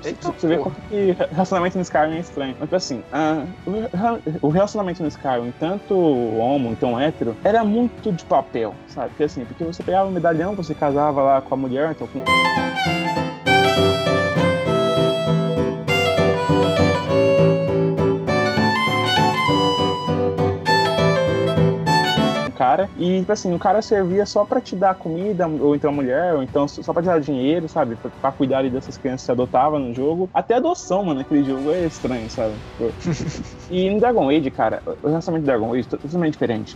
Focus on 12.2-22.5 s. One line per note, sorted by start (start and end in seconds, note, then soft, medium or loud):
12.26 12.46 F3 medium
12.26 12.47 C4 medium
12.26 12.47 E4 medium
12.26 12.47 A4 medium
12.26 12.46 C6 loud
12.45 12.60 A5 medium
12.56 12.67 F3 medium
12.56 12.67 C4 medium
12.56 12.68 E4 medium
12.56 12.68 A4 medium
12.56 12.75 G5 medium
12.76 13.03 F5 medium
12.85 13.05 F3 soft
12.85 13.06 C4 medium
12.85 13.06 E4 medium
12.85 13.06 A4 medium
13.06 13.16 A5 medium
13.16 13.27 F3 medium
13.16 13.27 C4 medium
13.16 13.28 E4 medium
13.16 13.28 A4 medium
13.45 13.66 G2 medium
13.45 13.66 C3 medium
13.45 13.66 F3 medium
13.45 13.66 C4 medium
13.45 13.66 D4 medium
13.45 13.66 G4 medium
13.45 13.66 G5 loud
13.64 14.08 E5 loud
13.76 13.87 G2 medium
13.76 13.87 C3 medium
13.76 13.87 F3 medium
13.76 13.87 C4 medium
13.76 13.88 D4 medium
13.76 13.88 G4 medium
14.06 14.26 G2 medium
14.06 14.26 C3 medium
14.06 14.26 F3 medium
14.06 14.26 C4 medium
14.06 14.26 D4 medium
14.06 14.26 G4 medium
14.06 14.36 D5 loud
14.35 14.47 G2 medium
14.35 14.47 C3 medium
14.35 14.47 F3 medium
14.35 14.47 C4 medium
14.35 14.47 D4 medium
14.35 14.48 G4 medium
14.35 14.64 C5 medium
14.65 14.85 C3 medium
14.65 14.86 E3 medium
14.65 14.86 A3 medium
14.65 14.86 E4 medium
14.65 14.87 A4 medium
14.65 15.53 E5 medium
14.96 15.07 C3 medium
14.96 15.07 E3 medium
14.96 15.07 A3 medium
14.96 15.07 E4 medium
14.96 15.08 A4 medium
15.26 15.46 C3 medium
15.26 15.46 E3 medium
15.26 15.46 A3 medium
15.26 15.47 E4 medium
15.26 15.47 A4 medium
15.56 15.67 C3 medium
15.56 15.67 E3 medium
15.56 15.68 A3 medium
15.56 15.68 E4 medium
15.56 15.68 A4 medium
15.87 16.07 G2 medium
15.87 16.07 D3 medium
15.87 16.07 F3 medium
15.87 16.07 B3 medium
15.87 16.07 D4 medium
15.87 16.07 G4 medium
15.87 16.07 F5 loud
16.06 16.19 E5 loud
16.17 16.28 G2 medium
16.17 16.28 D3 medium
16.17 16.28 F3 medium
16.17 16.28 B3 medium
16.17 16.28 D4 medium
16.17 16.29 G4 medium
16.17 16.35 D5 medium
16.35 16.65 B4 medium
16.48 16.67 G2 medium
16.48 16.67 D3 medium
16.48 16.67 F3 medium
16.48 16.68 B3 medium
16.48 16.68 D4 medium
16.48 16.68 G4 medium
16.63 16.78 E5 loud
16.77 16.88 G2 medium
16.77 16.88 D3 medium
16.77 16.88 F3 medium
16.77 16.88 B3 medium
16.77 16.89 D4 medium
16.77 16.89 G4 medium
16.77 16.97 D5 loud
16.95 17.07 B4 medium
17.08 17.27 A2 medium
17.08 17.27 E3 medium
17.08 17.28 G3 medium
17.08 17.27 C#4 medium
17.08 17.28 E4 medium
17.08 17.28 A4 medium
17.08 17.63 C#5 medium
17.37 17.48 A2 medium
17.37 17.48 E3 medium
17.37 17.48 G3 medium
17.37 17.49 C#4 medium
17.37 17.48 E4 medium
17.37 17.48 A4 medium
17.67 17.87 A2 medium
17.67 17.87 E3 medium
17.67 17.87 G3 medium
17.67 17.87 C#4 medium
17.67 17.87 E4 medium
17.67 17.87 A4 medium
17.97 18.08 A2 medium
17.97 18.08 E3 medium
17.97 18.08 G3 medium
17.97 18.08 C#4 medium
17.97 18.09 E4 medium
17.97 18.09 A4 medium
18.26 18.46 A2 medium
18.26 18.47 D3 medium
18.26 18.47 A3 medium
18.26 18.46 C4 medium
18.26 18.47 F#4 medium
18.26 18.47 A4 medium
18.26 18.48 D5 loud
18.46 18.59 F#5 medium
18.56 18.67 A2 medium
18.56 18.67 D3 medium
18.56 18.68 A3 medium
18.56 18.68 C4 medium
18.56 18.68 F#4 medium
18.56 18.68 A4 medium
18.56 18.77 A5 loud
18.76 19.05 C6 loud
18.86 19.06 A2 medium
18.86 19.06 D3 medium
18.86 19.07 A3 medium
18.86 19.06 C4 medium
18.86 19.07 F#4 medium
18.86 19.07 A4 medium
19.05 19.18 F#5 medium
19.16 19.27 A2 medium
19.16 19.27 D3 medium
19.16 19.28 A3 medium
19.16 19.28 C4 medium
19.16 19.28 F#4 medium
19.16 19.28 A4 medium
19.16 19.35 A5 loud
19.35 19.47 C6 medium
19.46 19.67 G2 medium
19.46 19.67 D3 medium
19.46 19.67 F3 medium
19.46 19.67 B3 medium
19.46 19.67 D4 medium
19.46 19.67 G4 medium
19.46 20.06 B5 medium
19.77 19.88 G2 medium
19.77 19.88 D3 medium
19.77 19.88 F3 medium
19.77 19.88 B3 medium
19.77 19.89 D4 medium
19.77 19.88 G4 medium
20.07 20.26 G2 medium
20.07 20.26 D3 medium
20.07 20.27 F3 medium
20.07 20.27 B3 medium
20.07 20.27 D4 medium
20.07 20.27 G4 medium
20.37 20.48 G2 medium
20.37 20.48 D3 medium
20.37 20.48 F3 medium
20.37 20.48 B3 medium
20.37 20.48 D4 medium
20.37 20.48 G4 medium
20.66 20.87 A2 medium
20.66 20.87 E3 medium
20.66 20.87 G3 medium
20.66 20.87 C4 medium
20.66 20.87 E4 medium
20.66 20.87 A4 medium
20.66 20.87 A5 loud
20.85 21.00 E5 medium
20.97 21.08 A2 medium
20.97 21.08 E3 medium
20.97 21.08 G3 medium
20.97 21.08 C4 medium
20.97 21.09 E4 medium
20.97 21.08 A4 medium
20.97 21.18 D5 medium
21.17 21.45 C5 medium
21.26 21.46 A2 soft
21.26 21.46 E3 medium
21.26 21.47 G3 medium
21.26 21.47 C4 medium
21.26 21.47 E4 medium
21.26 21.47 A4 medium
21.47 21.52 E5 medium
21.56 21.67 A2 medium
21.56 21.67 E3 medium
21.56 21.68 G3 medium
21.56 21.67 C4 medium
21.56 21.68 E4 medium
21.56 21.68 A4 medium
21.86 22.06 D3 medium
21.86 22.06 A3 medium
21.86 22.06 C4 medium
21.86 22.06 F#4 medium
21.86 22.07 A4 medium
21.86 22.03 A5 loud
22.05 22.16 F#5 medium
22.16 22.27 D3 medium
22.16 22.27 A3 medium
22.16 22.28 C4 medium
22.16 22.27 F#4 medium
22.16 22.28 A4 medium
22.16 22.37 E5 medium
22.35 22.47 D5 medium